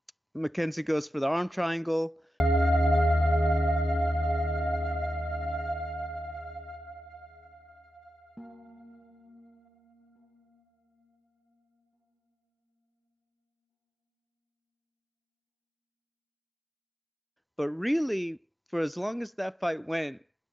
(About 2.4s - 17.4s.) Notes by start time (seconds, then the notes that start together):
Already playing: D#2 D#3 C#4 G#4 D#5 F5
8.37 A#3